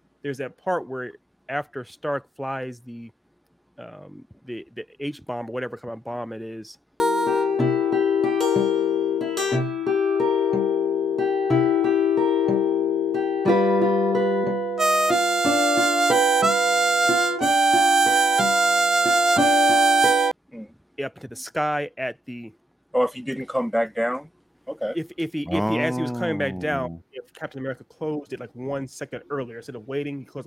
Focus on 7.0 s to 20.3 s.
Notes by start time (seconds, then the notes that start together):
Already playing: G3 E4 G4 A#4
7.27 G4
7.59 C3 E4
7.92 G4
8.24 G4
8.40 A#4
8.56 G3
9.21 E4
9.37 G4
9.52 C3 E4
9.86 G4
10.20 A#4
10.53 G3
11.18 G4
11.50 C3 E4
11.84 G4
12.17 A#4
12.48 G3
13.14 G4
13.45 G2 G3 F4
13.49 B4
13.81 F4
14.15 B4
14.46 G3
14.80 D#5
15.10 F4 F5
15.44 G2 D4
15.77 F4
16.10 B4 G5
16.42 G3 F5
17.09 F4
17.40 G2 D4 G5
17.73 F4
18.06 B4
18.39 G3 F5
19.05 F4
19.36 G2 D4 G5
19.69 F4
20.04 B4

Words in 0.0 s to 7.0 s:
There's that part where after Stark flies the um the the H bomb or whatever kind of bomb it is